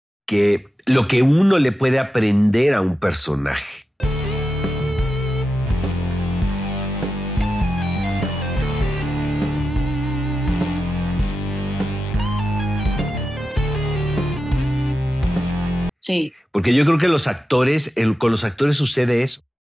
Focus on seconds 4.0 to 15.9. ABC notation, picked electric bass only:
X:1
M:4/4
L:1/16
Q:"Swing" 1/4=101
K:Dm
V:1 name="Picked electric bass" clef=bass
D,,,4- D,,, D,,, C,,4- C,, F,,,4- F,,, | G,,,6 ^G,,,2 F,,,2 =G,,,2 F,,,2 D,,,2 | D,,,4- D,,, D,,, C,,4- C,, F,,,4- F,,, | G,,,6 ^G,,,4- G,,, =G,,, D,,, D,,,2 z |
D,,,4- D,,, D,,, C,,4- C,, F,,,4- F,,, |]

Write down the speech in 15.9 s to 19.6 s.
Sí. Porque yo creo que los actores, con los actores sucede eso.